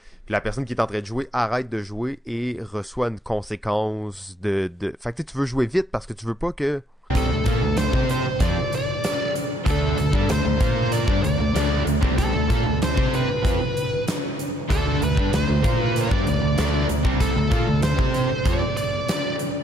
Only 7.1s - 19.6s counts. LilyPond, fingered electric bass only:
\new Staff \with { instrumentName = "Fingered electric bass" } { \clef bass \time 4/4 \key d \minor \tempo 4 = 96 c,16 d,16 bes,16 d,8 c8 r16 f,16 r4. r16 | d,8 d,16 g,16 d,16 d,16 bes,8. g,16 d,16 d,16 d,8 d,16 c,16~ | c,16 d,16 bes,16 d,8 c8 r16 f,16 r4. r16 | d,8 d,16 g,16 d,16 d,16 bes,8. g,16 d,16 d,16 d,8 d,16 c,16~ |
c,16 d,16 bes,16 d,8 c8 r16 f,16 r4. r16 | }